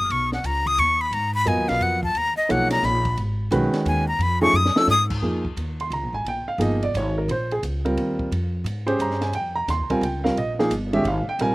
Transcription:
0.00 D#6
0.10 B1 C#6, ride
0.32 F#5, snare
0.43 C#2 A#5, hi-hat pedal, ride
0.66 D#6, kick
0.78 D#2 C#6, ride
1.01 B5
1.11 G#2 A#5, ride
1.34 B5
1.46 F#2 F#3 B3 F4 A#4 D#5 G#5, hi-hat pedal, ride
1.57 D#2
1.68 B1 F5, snare, ride
1.80 F2 F#5, ride
2.03 A5, kick
2.14 D#2 A#5, ride
2.37 D#5, muted upright bass stroke
2.49 B1 F3 A#3 D#4 G#4 C#5 F#5, hi-hat pedal, ride
2.70 A#5, snare, ride
2.83 A#1 B5, snare, hi-hat pedal
3.05 kick, ride
3.17 G#1, ride
3.51 B1 D#3 G#3 C#4 F#4 B4, hi-hat pedal, ride
3.73 muted upright bass stroke, snare, ride
3.85 D#2 G#5, ride
4.08 A#5
4.19 F2 B5, ride
4.41 F3 A3 C#4 D#4 G#4 C#6
4.53 F#2 D#6, hi-hat pedal
4.66 snare
4.76 F3 A3 C#4 D#4 A4 E6, muted upright bass stroke, snare
4.87 G#2 D#6, snare, hi-hat pedal
5.10 kick, crash
5.22 F2 F3 A#3 D#4 G#4
5.45 kick
5.57 D#2, hi-hat pedal, ride
5.80 C6, ride
5.90 C#2 A#5, ride
6.03 A#1
6.13 G#1 G#5
6.25 A#1 G5, ride
6.47 F5, muted upright bass stroke
6.58 G1 F3 A#3 D#4 G#4 D#5, hi-hat pedal, ride
6.83 D5, ride
6.94 G#1 C#5, hi-hat pedal, ride
7.18 A#4
7.28 A#1 C5, ride
7.51 G#4, ride
7.63 C#2, hi-hat pedal, ride
7.85 G3 C4 F4 A#4, ride
7.97 D#2, ride
8.19 kick
8.31 F2, ride
8.64 G#2, hi-hat pedal, ride
8.87 C#4 G4 G#4 C5, ride
8.99 G2 A#5, hi-hat pedal, ride
9.10 snare
9.21 G#5, snare, ride
9.33 F2 G5, ride
9.55 A#5
9.68 D#2 C6, snare, hi-hat pedal, ride
9.79 C#2
9.90 A#1 G3 C4 F4 A#4 G#5, kick, ride
10.01 C#2 G5, ride
10.24 G3 C4 F4 A#4 F5, snare
10.36 A#1 D#5, ride
10.59 F3 A#3 D#4 G#4, snare
10.70 G1, hi-hat pedal, ride
10.93 D#3 G#3 C#4 G4 E5, ride
11.04 G#1 F5, ride
11.26 G5, muted upright bass stroke
11.39 A#1 G3 C4 F4 A#4 G#5, ride

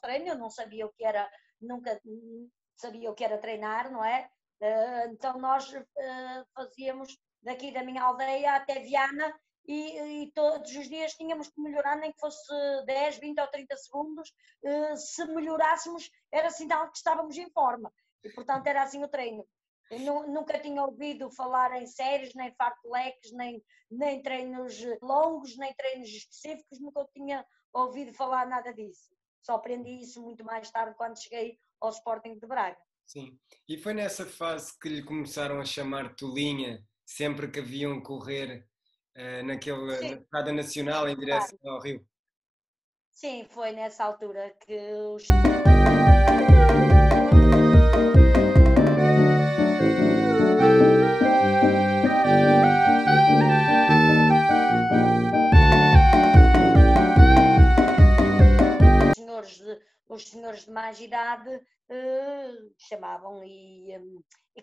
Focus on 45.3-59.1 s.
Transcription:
Already playing: G2 F#4
45.44 G3 C4 D#4 D5, snare
45.65 G1 G4 D#5, kick, snare
45.86 G3 A#3 D4, snare
45.96 snare
46.07 D5, kick
46.28 G3 A#3 D4, snare
46.38 C5, snare
46.48 D2 A#4, kick
46.69 D2 G3 A#3 D4, snare
46.81 C5
46.90 D5, kick, snare
47.11 G3 A#3 D4 D5, snare
47.21 D4 C5
47.32 D#2 D#4, kick
47.42 snare
47.52 G3 A#3 D#4, snare
47.73 A#4, kick
47.93 G3 A#3 D#4, snare
48.14 C2 D#4 C5, kick
48.35 G2 G3 C4 D#4, snare
48.55 C2 C4, kick, snare
48.66 snare
48.76 D2 G3 C4 D#4 D5, snare
48.87 snare
48.97 D2 F#4 D#5
49.17 F#3 A3 D4
49.39 D5
49.58 F#3 A3 D4
49.79 A1 C5
49.98 A1 F#3 A3 D4
50.21 A4
50.39 F#3 A3 D4
50.59 C2 G4 A4
50.79 G3 C4 D#4
51.03 A#4
51.20 G3 C4 D#4
51.25 C5
51.42 G2
51.61 G2 G3 C4 D#4
52.03 G3 C4 D#4 D#5
52.23 G1 G4 D5
52.44 G3 A#3 D4
52.63 F#5
52.85 G3 A#3 D4
53.06 D2 G5
53.27 D2 G3 A#3 D4
53.41 A#5
53.49 A5
53.67 G3 A#3 D4
53.88 D#2 A4 A5
54.08 G3 A#3 D#4
54.29 G4 G5
54.49 G3 A#3 D#4 F#5
54.70 A#1 F#4
54.90 A#1 G3 A#3 D#4 G4
55.32 G3 A#3 D#4 G5
55.52 D2 F#4 A5, kick
55.62 snare
55.72 F#3 A3 D4, snare
55.92 G5, kick, snare
56.13 F#3 A3 D4, snare
56.23 snare
56.34 A1 F#5, kick, snare
56.45 snare
56.54 A1 F#3 A3 D4, snare
56.75 G4 D5, kick
56.95 F#3 A3 D4 F#5, snare
57.16 C2 F#4 G5, kick
57.37 G3 C4 D#4, snare
57.57 F#5, kick
57.77 G3 C4 D#4, snare
57.88 snare
57.98 G2 D#5, kick
58.18 G2 G3 C4 D#4, snare
58.39 C5, kick
58.59 G3 C4 D#4 D5, snare
58.80 G1 G4 D#5, kick
58.99 G3 A#3 D4, snare

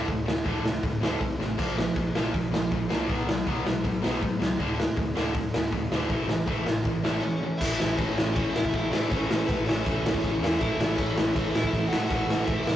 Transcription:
0.07 D1 D2 A2, kick, open hi-hat
0.26 D1 D2 A2, snare
0.44 D1 D2 A2 D3, kick, open hi-hat
0.63 D1 D2 A2, snare
0.83 D1 D2 A2, kick, open hi-hat
1.00 D1 D2 A2 D3, snare
1.20 B1 D2 A2, kick, open hi-hat
1.39 A1 D2 A2, snare
1.58 A#1 A#2 F3 A#3, kick, open hi-hat, crash
1.77 A#2 F3, snare
1.96 A#1 A#2 F3, kick, open hi-hat
2.14 A#1 A#2 F3 A#3, snare
2.34 A#1 A#2 F3, kick, open hi-hat
2.52 A#1 A#2 F3, snare
2.72 A#1 A#2 F3, kick, open hi-hat
2.89 C2 A#2 F3 A#3, snare
3.08 B1 B2 F#3 B3, kick, open hi-hat
3.27 B1 B2 F#3, snare
3.46 B1 B2 F#3 B3, kick, open hi-hat
3.65 B1 B2 F#3, snare
3.84 B1 B2 F#3, kick, open hi-hat
4.02 B1 B2 F#3 B3, snare
4.21 A2 B2 F#3, kick, open hi-hat
4.39 C#2 B2 F#3, snare
4.59 D1 D2 A2 D3, kick, open hi-hat
4.79 D2 A2, snare
4.96 D1 D2 A2, kick, open hi-hat
5.15 D1 D2 A2 D3, snare
5.34 D1 D2 A2, kick, open hi-hat
5.54 D1 D2 A2, snare
5.72 D1 D2 A2, kick, open hi-hat
5.91 D1 D2 A2 D3, snare
6.10 A1 A2 E3 A3, kick, open hi-hat
6.27 A1 A2 E3, snare
6.47 A1 A2 E3 A3, kick, open hi-hat
6.66 A1 A2 E3, snare
6.85 A1 A2 E3, kick, open hi-hat
7.03 A1 A2 E3 A3, snare
7.22 A2 E3 C#4 C#5
7.43 A2 E3
7.58 A1 A2 E4 E5, kick, crash
7.63 E3 A3
7.79 A1, snare
7.97 A1 C#4 C#5, kick, crash
8.18 A1, snare
8.35 A1 A2 E3 A3 C#4 C#5, kick, crash
8.53 A1 E4 E5, snare
8.65 kick
8.73 A1, kick, crash
8.92 A2 E3 A3 D4 D5, snare
9.10 A1 A2 E3 A3 C#4 C#5, kick, crash
9.29 A1, snare
9.46 A1 B3 B4, kick, crash
9.66 A1 C#4 C#5, snare
9.84 A1 A2 E3 A3, kick, crash
10.04 A1, snare
10.14 kick
10.20 C#4 C#5
10.24 A1, kick, crash
10.41 E2 A2 E3 A3, snare
10.58 A1 A2 E3 E4 E5, kick, crash
10.63 A3
10.79 A1, snare
10.96 A1 C#4 C#5, kick, crash
11.14 A1, snare
11.33 A1 A2 E3 A3 C#4 C#5, kick, crash
11.51 A1 E4 E5
11.55 snare
11.64 kick
11.73 A1, kick, crash
11.89 A2 A3 F#4 F#5
11.93 A2 E3, snare
12.05 A2 F#5
12.10 A1 E3 A3 F#4, kick, crash
12.27 A1, snare
12.45 A1 E5, kick, crash
12.49 E4
12.63 A1 E5
12.67 E4, snare

